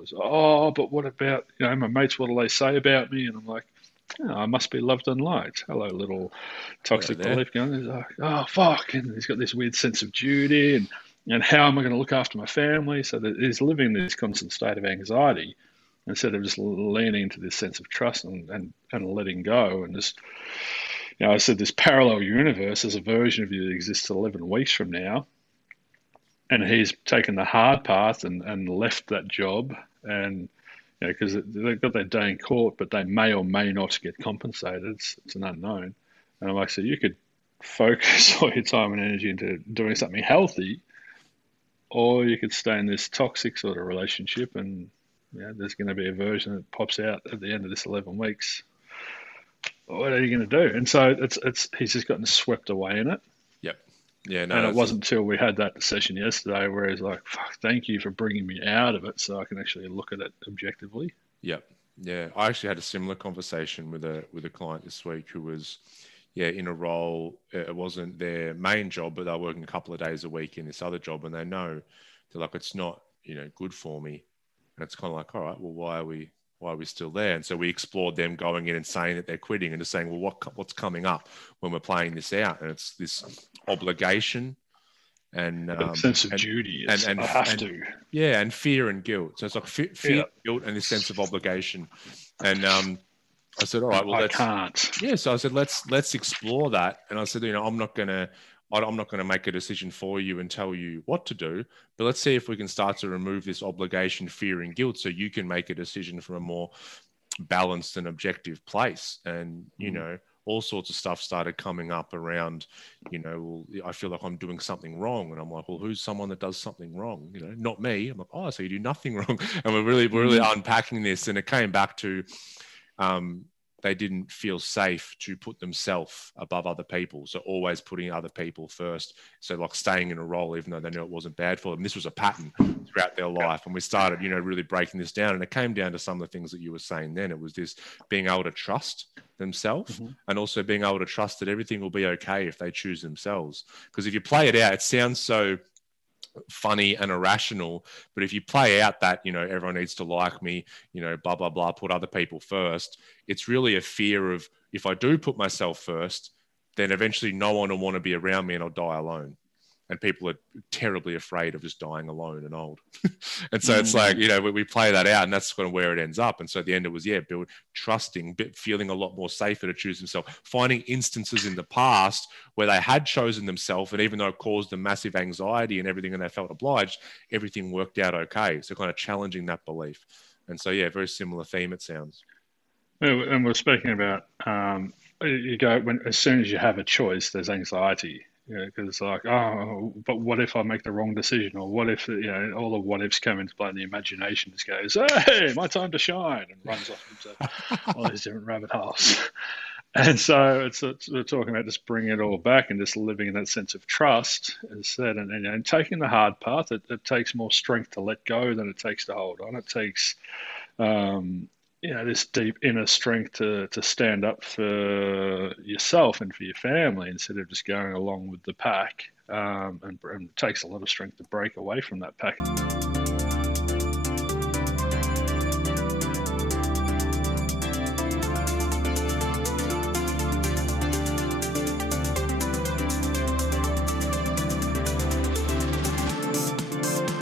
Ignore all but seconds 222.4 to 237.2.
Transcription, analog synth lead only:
222.40 223.06 F4 medium
224.29 224.52 G4 medium
224.54 224.65 B4 medium
224.78 225.29 C5 loud
225.28 225.78 D5 loud
225.77 226.28 B4 loud
226.26 226.52 A4 loud
226.51 227.49 G4 medium
227.98 228.24 E4 loud
228.23 228.72 F4 loud
228.96 229.19 A4 loud
229.21 229.47 A4 loud
229.46 229.70 B4 loud
229.70 229.93 A4 loud
229.95 230.89 F4 medium
232.16 232.39 G4 medium
232.41 232.86 B4 loud
233.14 233.65 C5 loud
233.64 233.88 D5 loud
233.88 235.32 D5 loud
235.85 236.11 G4 loud
236.10 236.59 A4 loud
236.84 237.06 C5 medium
237.08 237.22 C5 loud

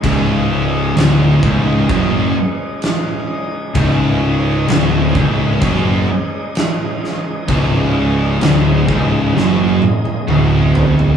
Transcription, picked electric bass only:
0.04 0.93 C#1 medium
0.97 1.40 D1 loud
1.43 1.86 C#1 medium
1.89 2.33 F#1 loud
3.75 4.65 C#1 loud
4.68 5.12 D1 loud
5.15 5.59 C#1 loud
5.62 6.05 F#1 medium
7.48 8.38 C#1 loud
8.42 8.85 D1 loud
8.88 9.32 C#1 medium
9.35 9.79 F#1 loud
10.29 11.16 D1 loud

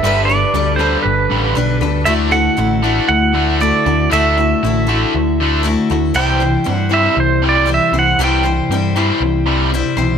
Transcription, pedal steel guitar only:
0.00 0.25 E5 medium
0.25 0.80 D5 medium
0.76 1.02 C5 medium
1.03 1.77 B4 medium
2.05 2.13 E5 medium
2.32 3.07 F#5 loud
3.08 3.57 F#5 loud
3.61 4.12 D5 medium
4.13 5.61 E5 medium
6.16 6.70 G5 loud
6.70 6.93 F#5 loud
6.94 7.19 E5 medium
7.20 7.43 C5 medium
7.49 7.70 D5 medium
7.74 7.97 E5 medium
7.99 8.22 F#5 medium
8.24 9.71 G5 medium

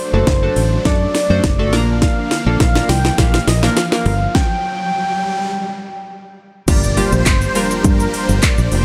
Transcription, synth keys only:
0.13 0.26 A3 medium
0.13 0.26 D4 medium
0.13 0.26 F#4 medium
0.13 0.26 A4 medium
0.42 0.62 A3 medium
0.42 0.62 D4 medium
0.42 0.62 F#4 medium
0.42 0.62 A4 medium
0.85 1.06 A3 medium
0.85 1.06 D4 medium
0.85 1.06 F#4 medium
0.85 1.06 A4 medium
1.30 1.42 A3 medium
1.30 1.42 D4 medium
1.30 1.42 F#4 medium
1.30 1.43 C5 medium
1.59 1.73 A3 medium
1.59 1.72 D4 medium
1.59 1.73 F#4 medium
1.59 1.73 A4 loud
1.73 2.31 A#3 loud
1.73 2.31 D4 medium
1.73 2.31 F4 medium
1.73 2.31 A#4 loud
2.46 2.59 A#3 medium
2.46 2.59 D4 medium
2.46 2.59 F4 medium
2.46 2.59 A4 medium
2.75 2.95 A#3 medium
2.75 2.95 D4 medium
2.75 2.95 F4 medium
2.75 2.95 A#4 medium
3.18 3.39 A#3 medium
3.18 3.39 D4 medium
3.18 3.39 F4 medium
3.18 3.39 G4 medium
3.63 3.75 A#3 medium
3.63 3.75 D4 medium
3.63 3.75 F4 medium
3.63 3.76 A#4 medium
3.92 4.11 A#3 medium
3.92 4.11 D4 medium
3.92 4.11 F4 medium
3.92 4.12 A#4 medium
6.68 6.82 G3 medium
6.68 6.82 A#3 medium
6.68 6.82 D4 medium
6.68 6.82 F4 medium
6.68 6.82 G4 medium
6.97 7.24 G3 medium
6.97 7.24 A#3 medium
6.97 7.24 D4 medium
6.97 7.24 F4 medium
6.97 7.24 G4 medium
7.55 8.08 G3 medium
7.55 8.08 A#3 medium
7.55 8.08 D4 medium
7.55 8.09 F4 medium
7.55 8.09 A#4 medium

